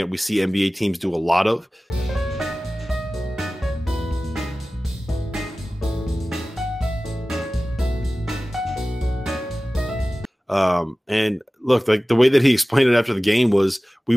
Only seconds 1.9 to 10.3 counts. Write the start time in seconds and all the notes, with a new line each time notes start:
Already playing: A4
1.91 B1 B2 F#4 A4 B4 C#5, kick, crash, tambourine, low conga
1.98 D#5
2.04 muted conga, high conga
2.09 C5
2.15 F#1 C#5, kick, closed hi-hat, tambourine
2.28 snare, high conga
2.40 F#4 A4 D#5, snare, closed hi-hat, tambourine, muted conga
2.51 low conga
2.64 A1, closed hi-hat, tambourine, low conga
2.78 snare
2.89 B1 D#5, kick, closed hi-hat, tambourine
3.13 B1 F#4 A4 B4 C#5, closed hi-hat, tambourine, high conga
3.20 D#5
3.24 high conga
3.38 F#2 F#4 A4 D#5, snare, closed hi-hat, tambourine
3.49 muted conga
3.61 D2 C#5, kick, closed hi-hat, tambourine, high conga
3.75 D#2
3.86 E2 E3 E4 F#4 B4 D#5, kick, closed hi-hat, tambourine, low conga
3.92 G#4
3.98 high conga
4.11 kick, closed hi-hat, tambourine
4.22 D#2, closed hi-hat, high conga
4.36 C#2 E4 G#4 D#5, snare, closed hi-hat, tambourine
4.47 muted conga, low conga
4.60 closed hi-hat, tambourine, low conga
4.72 B1
4.85 kick, closed hi-hat, tambourine, muted conga
4.97 muted conga
5.08 G#1 E4 G#4 B4 D#5, kick, closed hi-hat, tambourine, high conga
5.21 high conga
5.33 G#1 E4 G#4 D#5, snare, closed hi-hat, tambourine
5.46 closed hi-hat, muted conga
5.57 G1, closed hi-hat, tambourine, high conga
5.70 G#1
5.81 A1 A2 E4 G#4 A4 C#5, kick, closed hi-hat, tambourine, low conga
5.96 high conga
6.07 E2, kick, closed hi-hat, tambourine
6.20 closed hi-hat, high conga
6.32 G#4 C#5 E5, snare, closed hi-hat, tambourine
6.43 muted conga, low conga
6.56 G#1 F#5, closed hi-hat, tambourine, low conga
6.81 A1 E5, kick, closed hi-hat, tambourine
6.94 muted conga
7.04 A1 E4 G#4 A4 C#5, closed hi-hat, tambourine, high conga
7.16 high conga
7.29 E2 G#4 C#5 E5, snare, closed hi-hat, tambourine, muted conga
7.41 closed hi-hat
7.53 A1, kick, closed hi-hat, tambourine, high conga
7.68 A#1
7.78 B1 B2 E4 F#4 A4 B4 E5, kick, closed hi-hat, tambourine, muted conga, low conga
7.90 muted conga, high conga
8.03 kick, closed hi-hat, tambourine
8.13 A1, high conga
8.28 A4 B4 E5, snare, closed hi-hat, tambourine
8.38 low conga
8.50 F#5, closed hi-hat, tambourine, low conga
8.65 F#1, snare
8.76 B1 B2 D#4 F#4 A4 B4, closed hi-hat, tambourine
8.89 muted conga
9.00 B1 D#4 F#4 A4 C#5, kick, closed hi-hat, tambourine, high conga
9.13 high conga
9.26 D#2 F#4 A4 C#5 D#5, snare, closed hi-hat, tambourine
9.50 A1, closed hi-hat, tambourine, high conga
9.63 A#1
9.74 B1 D#3 F#4 A4 B4 D#5, kick, closed hi-hat, tambourine, muted conga, low conga
9.87 E5, muted conga, high conga
9.99 F#1, kick, closed hi-hat, tambourine
10.11 closed hi-hat, high conga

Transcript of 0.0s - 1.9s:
that we see NBA teams do a lot of.